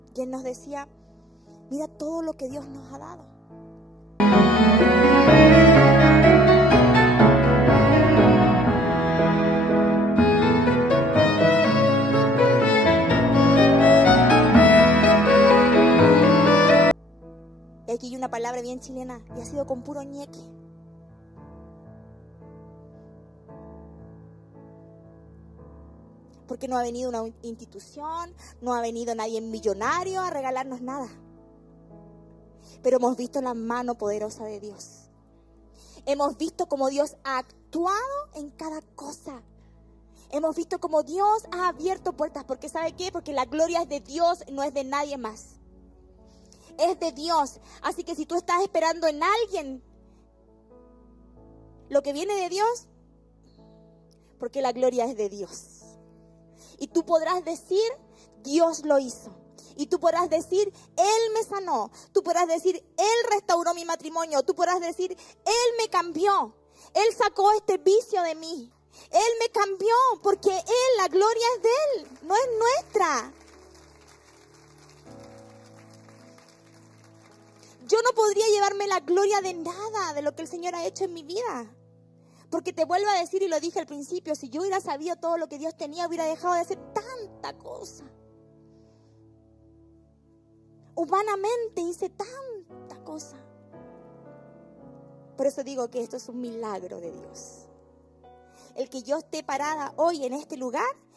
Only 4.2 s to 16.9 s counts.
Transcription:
Already playing: E2 G#3 B3 G#4 B4
4.31 D#2 F#3 F#4 D#5
4.55 A3 A4
4.79 F#3 B3 B4
5.03 C#4 C#5
5.27 C#2 A3 D#4 E4 A4 C#5 D#5
5.51 E4 E5
5.75 C#2 C#4 G#4 C#5
6.00 D#4 D#5
6.23 A3 E4 F#4 E5
6.47 F#4 F#5
6.71 B1 B3 F#4 G#4 D#5 G#5
6.94 A4 A5
7.19 C#2 G#3 A3 E4 A4 C#5
7.43 B3 B4
7.67 A1 A3 C#4 F#4 C#5
7.92 D#4 D#5
8.17 B1 G#3 A3 D#4 G#4 B4
8.41 F#3 F#4
8.66 E2 E3 E4 G#4
9.18 G#3 E4 B4
9.69 G#3 E4 B4
10.17 E2 G#2 G#4
10.42 A2 B3 A4
10.66 B2 B4
10.90 C#3 E4 C#5
11.15 G#2 D#3 D#5
11.40 E3 E4 B4 E5
11.64 A2 C#3 C#5
11.89 C#4
12.12 C#3 A4 C#5
12.37 B2 B4 C#5
12.61 A2 A4
12.85 E2 E4
13.09 A#1 E3 C#4 A#4
13.34 C#4 C#5
13.57 G4 D#5
13.80 C#5 E5
14.06 B1 A3 D#4 F#5
14.30 D#4 A4 G#5
14.54 E2 G#3 E4 E5
14.79 B3
15.03 G#4 E5
15.26 B4 C#5
15.51 G#4 B4
15.75 E4 G#4
15.99 G#2 E3 D4 B4
16.22 D4 C#5
16.46 B4 D5
16.70 D5 E5

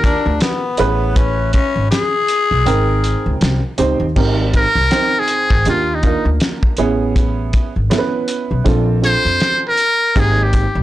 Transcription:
Already playing: D#2 D4 F4 G4 A#4
0.04 D4, kick, closed hi-hat
0.26 D2
0.40 B3, snare, closed hi-hat
0.77 A1 C#4 E4 G#4 B4, closed hi-hat
1.16 C#4, kick, closed hi-hat
1.53 C#4, kick, closed hi-hat
1.76 G#1
1.91 G#4, snare, closed hi-hat
2.28 closed hi-hat
2.51 B1
2.66 G#1 C4 D#4 A#4 G5, closed hi-hat
3.04 closed hi-hat
3.26 C#2
3.41 C2, snare, closed hi-hat
3.78 C#2 C4 D#4 G4 C5, closed hi-hat
4.00 D#2
4.16 G#1 C4 D#4 G4 A#4, kick, crash
4.54 A#4, kick, closed hi-hat
4.75 C2
4.91 C4 D#4 C5 G5, snare, closed hi-hat
5.20 G#4
5.28 closed hi-hat
5.50 G#1, kick
5.65 D#2 A#3 D4 F4 G4, closed hi-hat
5.70 F4
5.95 D#4
6.03 A#3 D4 F4 A#4, kick, closed hi-hat
6.25 D2
6.40 snare, closed hi-hat
6.63 kick
6.77 A1 B3 C#4 E4 G#4, closed hi-hat
7.16 kick, closed hi-hat
7.53 kick, closed hi-hat
7.76 G#1
7.90 B3 C#4 E4 A4, snare, closed hi-hat
7.98 B4
8.28 closed hi-hat
8.51 B1
8.64 A#1 C4 D4 F4 A4, kick, closed hi-hat
9.02 C4 D4 F4 A4 C5, closed hi-hat
9.25 F2
9.40 snare, closed hi-hat
9.69 A#4
9.77 closed hi-hat
10.15 G#1 A#3 C4 D#4 G4, kick, closed hi-hat
10.19 G#4
10.43 G4
10.53 kick, closed hi-hat
10.75 C2

